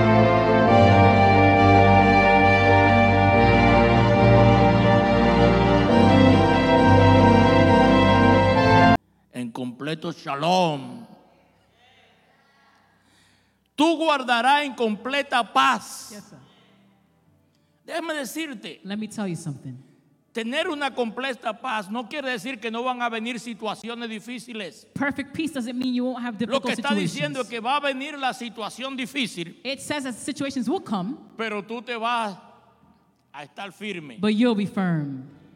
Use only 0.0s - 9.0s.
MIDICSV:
0, 0, Header, 1, 10, 480
1, 0, Start_track
1, 0, Tempo, 879765
1, 363, Time_signature, 3, 2, 24, 8
1, 1812, Tempo, 857143
1, 3252, Tempo, 887574
1, 4909, End_track
2, 0, Start_track
2, 0, Title_t, "Flute"
2, 0, Program_c, 0, 73
2, 0, Note_on_c, 0, 77, 62
2, 342, Note_off_c, 0, 77, 0
2, 366, Note_on_c, 0, 79, 64
2, 3095, Note_off_c, 0, 79, 0
2, 3253, Note_on_c, 0, 82, 59
2, 4693, Note_on_c, 0, 81, 58
2, 4701, Note_off_c, 0, 82, 0
2, 4909, Note_off_c, 0, 81, 0
2, 4909, End_track
3, 0, Start_track
3, 0, Title_t, "Violin section"
3, 0, Program_c, 1, 48
3, 18, Note_on_c, 1, 69, 56
3, 131, Note_off_c, 1, 69, 0
3, 135, Note_on_c, 1, 72, 48
3, 248, Note_off_c, 1, 72, 0
3, 250, Note_on_c, 1, 69, 46
3, 366, Note_off_c, 1, 69, 0
3, 373, Note_on_c, 1, 74, 58
3, 480, Note_off_c, 1, 74, 0
3, 491, Note_on_c, 1, 70, 52
3, 607, Note_off_c, 1, 70, 0
3, 609, Note_on_c, 1, 74, 52
3, 727, Note_off_c, 1, 74, 0
3, 732, Note_on_c, 1, 70, 52
3, 848, Note_on_c, 1, 74, 55
3, 849, Note_off_c, 1, 70, 0
3, 960, Note_off_c, 1, 74, 0
3, 966, Note_on_c, 1, 70, 51
3, 1088, Note_off_c, 1, 70, 0
3, 1094, Note_on_c, 1, 74, 60
3, 1212, Note_on_c, 1, 70, 56
3, 1213, Note_off_c, 1, 74, 0
3, 1328, Note_on_c, 1, 74, 54
3, 1334, Note_off_c, 1, 70, 0
3, 1443, Note_off_c, 1, 74, 0
3, 1449, Note_on_c, 1, 70, 53
3, 1571, Note_on_c, 1, 74, 49
3, 1573, Note_off_c, 1, 70, 0
3, 1693, Note_off_c, 1, 74, 0
3, 1695, Note_on_c, 1, 70, 51
3, 1804, Note_off_c, 1, 70, 0
3, 1811, Note_on_c, 1, 70, 61
3, 1923, Note_off_c, 1, 70, 0
3, 1933, Note_on_c, 1, 74, 56
3, 2048, Note_on_c, 1, 70, 53
3, 2052, Note_off_c, 1, 74, 0
3, 2164, Note_on_c, 1, 74, 49
3, 2168, Note_off_c, 1, 70, 0
3, 2284, Note_on_c, 1, 70, 49
3, 2286, Note_off_c, 1, 74, 0
3, 2398, Note_off_c, 1, 70, 0
3, 2405, Note_on_c, 1, 74, 50
3, 2523, Note_on_c, 1, 70, 57
3, 2528, Note_off_c, 1, 74, 0
3, 2645, Note_on_c, 1, 74, 55
3, 2649, Note_off_c, 1, 70, 0
3, 2768, Note_on_c, 1, 70, 59
3, 2770, Note_off_c, 1, 74, 0
3, 2882, Note_off_c, 1, 70, 0
3, 2888, Note_on_c, 1, 74, 56
3, 3004, Note_on_c, 1, 70, 52
3, 3010, Note_off_c, 1, 74, 0
3, 3125, Note_on_c, 1, 74, 50
3, 3128, Note_off_c, 1, 70, 0
3, 3246, Note_on_c, 1, 79, 61
3, 3249, Note_off_c, 1, 74, 0
3, 3358, Note_off_c, 1, 79, 0
3, 3358, Note_on_c, 1, 76, 54
3, 3479, Note_on_c, 1, 79, 52
3, 3483, Note_off_c, 1, 76, 0
3, 3599, Note_on_c, 1, 76, 54
3, 3605, Note_off_c, 1, 79, 0
3, 3721, Note_on_c, 1, 79, 52
3, 3725, Note_off_c, 1, 76, 0
3, 3838, Note_off_c, 1, 79, 0
3, 3845, Note_on_c, 1, 76, 50
3, 3965, Note_on_c, 1, 79, 57
3, 3970, Note_off_c, 1, 76, 0
3, 4084, Note_on_c, 1, 76, 53
3, 4090, Note_off_c, 1, 79, 0
3, 4206, Note_on_c, 1, 79, 54
3, 4210, Note_off_c, 1, 76, 0
3, 4322, Note_off_c, 1, 79, 0
3, 4328, Note_on_c, 1, 76, 55
3, 4445, Note_on_c, 1, 79, 48
3, 4451, Note_off_c, 1, 76, 0
3, 4565, Note_on_c, 1, 76, 53
3, 4569, Note_off_c, 1, 79, 0
3, 4689, Note_off_c, 1, 76, 0
3, 4691, Note_on_c, 1, 81, 57
3, 4803, Note_off_c, 1, 81, 0
3, 4810, Note_on_c, 1, 77, 49
3, 4909, Note_off_c, 1, 77, 0
3, 4909, End_track
4, 0, Start_track
4, 0, Title_t, "Clarinet"
4, 0, Program_c, 2, 71
4, 0, Note_on_c, 2, 72, 66
4, 342, Note_off_c, 2, 72, 0
4, 366, Note_on_c, 2, 74, 68
4, 3095, Note_off_c, 2, 74, 0
4, 3247, Note_on_c, 2, 72, 63
4, 4909, Note_off_c, 2, 72, 0
4, 4909, End_track
5, 0, Start_track
5, 0, Title_t, "Violin section"
5, 0, Program_c, 3, 48
5, 10, Note_on_c, 3, 69, 50
5, 127, Note_off_c, 3, 69, 0
5, 133, Note_on_c, 3, 65, 49
5, 239, Note_on_c, 3, 69, 49
5, 247, Note_off_c, 3, 65, 0
5, 359, Note_on_c, 3, 67, 56
5, 360, Note_off_c, 3, 69, 0
5, 472, Note_off_c, 3, 67, 0
5, 482, Note_on_c, 3, 70, 53
5, 603, Note_off_c, 3, 70, 0
5, 608, Note_on_c, 3, 67, 50
5, 727, Note_off_c, 3, 67, 0
5, 727, Note_on_c, 3, 70, 51
5, 847, Note_off_c, 3, 70, 0
5, 854, Note_on_c, 3, 67, 52
5, 963, Note_off_c, 3, 67, 0
5, 972, Note_on_c, 3, 70, 50
5, 1091, Note_off_c, 3, 70, 0
5, 1093, Note_on_c, 3, 67, 50
5, 1213, Note_off_c, 3, 67, 0
5, 1214, Note_on_c, 3, 70, 52
5, 1334, Note_off_c, 3, 70, 0
5, 1335, Note_on_c, 3, 67, 59
5, 1447, Note_off_c, 3, 67, 0
5, 1458, Note_on_c, 3, 70, 52
5, 1574, Note_on_c, 3, 67, 49
5, 1577, Note_off_c, 3, 70, 0
5, 1692, Note_on_c, 3, 70, 50
5, 1695, Note_off_c, 3, 67, 0
5, 1812, Note_off_c, 3, 70, 0
5, 1816, Note_on_c, 3, 67, 62
5, 1926, Note_off_c, 3, 67, 0
5, 1937, Note_on_c, 3, 70, 53
5, 2049, Note_on_c, 3, 67, 56
5, 2054, Note_off_c, 3, 70, 0
5, 2164, Note_on_c, 3, 70, 50
5, 2169, Note_off_c, 3, 67, 0
5, 2282, Note_on_c, 3, 67, 58
5, 2286, Note_off_c, 3, 70, 0
5, 2397, Note_off_c, 3, 67, 0
5, 2408, Note_on_c, 3, 70, 53
5, 2529, Note_on_c, 3, 67, 54
5, 2530, Note_off_c, 3, 70, 0
5, 2651, Note_off_c, 3, 67, 0
5, 2657, Note_on_c, 3, 70, 52
5, 2768, Note_on_c, 3, 67, 57
5, 2776, Note_off_c, 3, 70, 0
5, 2883, Note_off_c, 3, 67, 0
5, 2890, Note_on_c, 3, 70, 57
5, 3011, Note_off_c, 3, 70, 0
5, 3015, Note_on_c, 3, 67, 56
5, 3133, Note_off_c, 3, 67, 0
5, 3133, Note_on_c, 3, 70, 53
5, 3243, Note_off_c, 3, 70, 0
5, 3250, Note_on_c, 3, 70, 53
5, 3360, Note_off_c, 3, 70, 0
5, 3365, Note_on_c, 3, 72, 52
5, 3481, Note_on_c, 3, 70, 58
5, 3487, Note_off_c, 3, 72, 0
5, 3599, Note_on_c, 3, 72, 53
5, 3605, Note_off_c, 3, 70, 0
5, 3720, Note_on_c, 3, 70, 57
5, 3726, Note_off_c, 3, 72, 0
5, 3838, Note_off_c, 3, 70, 0
5, 3845, Note_on_c, 3, 72, 51
5, 3965, Note_on_c, 3, 70, 56
5, 3969, Note_off_c, 3, 72, 0
5, 4087, Note_on_c, 3, 72, 52
5, 4090, Note_off_c, 3, 70, 0
5, 4210, Note_on_c, 3, 70, 54
5, 4211, Note_off_c, 3, 72, 0
5, 4324, Note_off_c, 3, 70, 0
5, 4329, Note_on_c, 3, 72, 51
5, 4451, Note_off_c, 3, 72, 0
5, 4453, Note_on_c, 3, 70, 50
5, 4571, Note_on_c, 3, 72, 50
5, 4573, Note_off_c, 3, 70, 0
5, 4692, Note_off_c, 3, 72, 0
5, 4692, Note_on_c, 3, 69, 55
5, 4804, Note_off_c, 3, 69, 0
5, 4817, Note_on_c, 3, 72, 47
5, 4909, Note_off_c, 3, 72, 0
5, 4909, End_track
6, 0, Start_track
6, 0, Title_t, "Viola section"
6, 0, Program_c, 4, 48
6, 9, Note_on_c, 4, 60, 52
6, 125, Note_on_c, 4, 57, 53
6, 127, Note_off_c, 4, 60, 0
6, 244, Note_off_c, 4, 57, 0
6, 246, Note_on_c, 4, 60, 51
6, 364, Note_off_c, 4, 60, 0
6, 364, Note_on_c, 4, 58, 59
6, 475, Note_off_c, 4, 58, 0
6, 483, Note_on_c, 4, 62, 52
6, 603, Note_off_c, 4, 62, 0
6, 603, Note_on_c, 4, 58, 51
6, 724, Note_off_c, 4, 58, 0
6, 728, Note_on_c, 4, 62, 50
6, 847, Note_off_c, 4, 62, 0
6, 849, Note_on_c, 4, 58, 54
6, 960, Note_off_c, 4, 58, 0
6, 968, Note_on_c, 4, 62, 54
6, 1087, Note_on_c, 4, 58, 61
6, 1089, Note_off_c, 4, 62, 0
6, 1210, Note_off_c, 4, 58, 0
6, 1210, Note_on_c, 4, 62, 54
6, 1331, Note_on_c, 4, 58, 51
6, 1332, Note_off_c, 4, 62, 0
6, 1445, Note_off_c, 4, 58, 0
6, 1452, Note_on_c, 4, 62, 55
6, 1573, Note_on_c, 4, 58, 54
6, 1574, Note_off_c, 4, 62, 0
6, 1694, Note_off_c, 4, 58, 0
6, 1696, Note_on_c, 4, 62, 53
6, 1814, Note_off_c, 4, 62, 0
6, 1814, Note_on_c, 4, 58, 66
6, 1925, Note_off_c, 4, 58, 0
6, 1933, Note_on_c, 4, 62, 58
6, 2050, Note_on_c, 4, 58, 56
6, 2052, Note_off_c, 4, 62, 0
6, 2169, Note_off_c, 4, 58, 0
6, 2169, Note_on_c, 4, 62, 56
6, 2286, Note_on_c, 4, 58, 54
6, 2288, Note_off_c, 4, 62, 0
6, 2399, Note_off_c, 4, 58, 0
6, 2410, Note_on_c, 4, 62, 53
6, 2527, Note_on_c, 4, 58, 59
6, 2531, Note_off_c, 4, 62, 0
6, 2650, Note_off_c, 4, 58, 0
6, 2650, Note_on_c, 4, 62, 53
6, 2767, Note_on_c, 4, 58, 57
6, 2773, Note_off_c, 4, 62, 0
6, 2882, Note_off_c, 4, 58, 0
6, 2889, Note_on_c, 4, 62, 53
6, 3007, Note_on_c, 4, 58, 53
6, 3011, Note_off_c, 4, 62, 0
6, 3125, Note_on_c, 4, 62, 55
6, 3130, Note_off_c, 4, 58, 0
6, 3249, Note_off_c, 4, 62, 0
6, 3250, Note_on_c, 4, 58, 64
6, 3361, Note_off_c, 4, 58, 0
6, 3370, Note_on_c, 4, 60, 55
6, 3489, Note_off_c, 4, 60, 0
6, 3493, Note_on_c, 4, 58, 55
6, 3611, Note_off_c, 4, 58, 0
6, 3611, Note_on_c, 4, 60, 58
6, 3731, Note_off_c, 4, 60, 0
6, 3731, Note_on_c, 4, 58, 48
6, 3844, Note_off_c, 4, 58, 0
6, 3853, Note_on_c, 4, 60, 53
6, 3973, Note_on_c, 4, 58, 60
6, 3974, Note_off_c, 4, 60, 0
6, 4093, Note_on_c, 4, 60, 56
6, 4094, Note_off_c, 4, 58, 0
6, 4214, Note_off_c, 4, 60, 0
6, 4215, Note_on_c, 4, 58, 59
6, 4327, Note_off_c, 4, 58, 0
6, 4333, Note_on_c, 4, 60, 51
6, 4452, Note_on_c, 4, 58, 52
6, 4454, Note_off_c, 4, 60, 0
6, 4570, Note_on_c, 4, 60, 53
6, 4573, Note_off_c, 4, 58, 0
6, 4691, Note_off_c, 4, 60, 0
6, 4692, Note_on_c, 4, 57, 57
6, 4804, Note_off_c, 4, 57, 0
6, 4811, Note_on_c, 4, 60, 49
6, 4909, Note_off_c, 4, 60, 0
6, 4909, End_track
7, 0, Start_track
7, 0, Title_t, "French horn section"
7, 0, Program_c, 5, 60
7, 0, Note_on_c, 5, 57, 57
7, 0, Note_on_c, 5, 65, 60
7, 337, Note_off_c, 5, 65, 0
7, 338, Note_off_c, 5, 57, 0
7, 357, Note_on_c, 5, 62, 59
7, 361, Note_on_c, 5, 58, 64
7, 1719, Note_off_c, 5, 58, 0
7, 1812, Note_on_c, 5, 55, 62
7, 3227, Note_off_c, 5, 62, 0
7, 3230, Note_off_c, 5, 55, 0
7, 3254, Note_on_c, 5, 52, 61
7, 3254, Note_on_c, 5, 60, 63
7, 4693, Note_on_c, 5, 53, 55
7, 4694, Note_off_c, 5, 52, 0
7, 4909, Note_off_c, 5, 53, 0
7, 4909, Note_off_c, 5, 60, 0
7, 4909, End_track
8, 0, Start_track
8, 0, Title_t, "Bassoon"
8, 0, Program_c, 6, 70
8, 0, Note_on_c, 6, 57, 59
8, 363, Note_on_c, 6, 58, 55
8, 371, Note_off_c, 6, 57, 0
8, 1678, Note_off_c, 6, 58, 0
8, 1815, Note_on_c, 6, 55, 58
8, 3231, Note_off_c, 6, 55, 0
8, 3250, Note_on_c, 6, 52, 64
8, 4670, Note_off_c, 6, 52, 0
8, 4696, Note_on_c, 6, 53, 57
8, 4909, Note_off_c, 6, 53, 0
8, 4909, End_track
9, 0, Start_track
9, 0, Title_t, "Cello section"
9, 0, Program_c, 7, 48
9, 0, Note_on_c, 7, 45, 72
9, 310, Note_off_c, 7, 45, 0
9, 363, Note_on_c, 7, 43, 65
9, 788, Note_off_c, 7, 43, 0
9, 846, Note_on_c, 7, 43, 66
9, 1275, Note_off_c, 7, 43, 0
9, 1334, Note_on_c, 7, 43, 68
9, 1758, Note_off_c, 7, 43, 0
9, 1811, Note_on_c, 7, 46, 77
9, 2231, Note_off_c, 7, 46, 0
9, 2287, Note_on_c, 7, 46, 65
9, 2715, Note_off_c, 7, 46, 0
9, 2773, Note_on_c, 7, 46, 74
9, 3196, Note_off_c, 7, 46, 0
9, 3252, Note_on_c, 7, 43, 74
9, 3673, Note_off_c, 7, 43, 0
9, 3732, Note_on_c, 7, 43, 69
9, 4158, Note_off_c, 7, 43, 0
9, 4214, Note_on_c, 7, 43, 67
9, 4637, Note_off_c, 7, 43, 0
9, 4694, Note_on_c, 7, 45, 65
9, 4909, Note_off_c, 7, 45, 0
9, 4909, End_track
10, 0, Start_track
10, 0, Title_t, "Double bass section"
10, 0, Program_c, 8, 48
10, 0, Note_on_c, 8, 33, 61
10, 309, Note_off_c, 8, 33, 0
10, 367, Note_on_c, 8, 31, 70
10, 790, Note_off_c, 8, 31, 0
10, 846, Note_on_c, 8, 31, 70
10, 1275, Note_off_c, 8, 31, 0
10, 1334, Note_on_c, 8, 31, 63
10, 1758, Note_off_c, 8, 31, 0
10, 1811, Note_on_c, 8, 34, 73
10, 2232, Note_off_c, 8, 34, 0
10, 2287, Note_on_c, 8, 34, 67
10, 2715, Note_off_c, 8, 34, 0
10, 2772, Note_on_c, 8, 34, 70
10, 3195, Note_off_c, 8, 34, 0
10, 3252, Note_on_c, 8, 31, 71
10, 3674, Note_off_c, 8, 31, 0
10, 3731, Note_on_c, 8, 31, 71
10, 4158, Note_off_c, 8, 31, 0
10, 4215, Note_on_c, 8, 31, 67
10, 4637, Note_off_c, 8, 31, 0
10, 4694, Note_on_c, 8, 33, 66
10, 4909, Note_off_c, 8, 33, 0
10, 4909, End_track
0, 0, End_of_file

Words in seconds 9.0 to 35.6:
en completo shalom. Tú guardarás en completa paz. Yes, sir. Déjame decirte, Let me tell you something. tener una completa paz no quiere decir que no van a venir situaciones difíciles. Perfect peace doesn't mean you won't have Lo difficult que está diciendo es situations. que va a venir la situación difícil, It says that situations will come, pero tú te vas a estar firme. but you'll be firm.